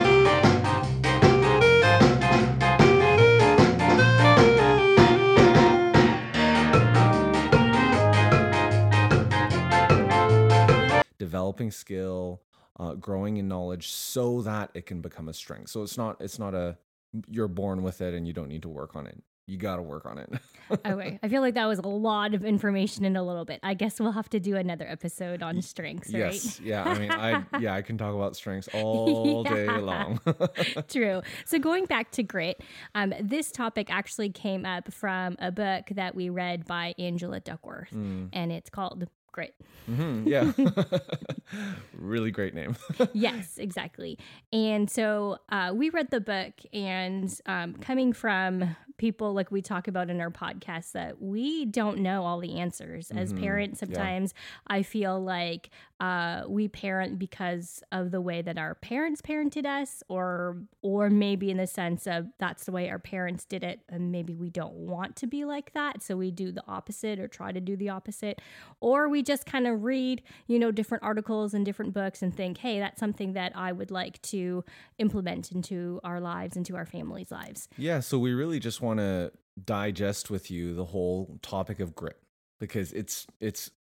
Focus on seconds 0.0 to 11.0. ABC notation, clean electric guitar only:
X:1
M:4/4
L:1/8
Q:"Swing" 1/4=152
K:Eb
V:1 name="Clean electric guitar"
z [EGc] z [EGc] z [EGc] z [EGc] | z [FAc] z [FAc] z [FAc] z [FAc] | z [DFB] z [DFB] z [DFB] z [DFB] | z [EGB] z [EGB] [EGB] z [EGB] z |
z [EGB] z [EGB] z [EGB] z [EGB] | z [EAc] z [EAc] z [EAc] z [EAc] | z [F=Ac] z [FAc] z [FAc] z [FAc] |]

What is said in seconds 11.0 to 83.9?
developing skill, uh, growing in knowledge so that it can become a strength. So it's not, it's not a, you're born with it and you don't need to work on it you got to work on it. okay. I feel like that was a lot of information in a little bit. I guess we'll have to do another episode on strengths, right? Yes. Yeah. I mean, I, yeah, I can talk about strengths all yeah. day long. True. So going back to grit, um, this topic actually came up from a book that we read by Angela Duckworth, mm. and it's called Grit. Mm-hmm, yeah. really great name. yes, exactly. And so uh, we read the book, and um, coming from people like we talk about in our podcast, that we don't know all the answers. As mm-hmm, parents, sometimes yeah. I feel like uh, we parent because of the way that our parents parented us, or or maybe in the sense of that's the way our parents did it, and maybe we don't want to be like that, so we do the opposite or try to do the opposite, or we just kind of read, you know, different articles and different books and think, hey, that's something that I would like to implement into our lives, into our families' lives. Yeah. So we really just want to digest with you the whole topic of grit because it's it's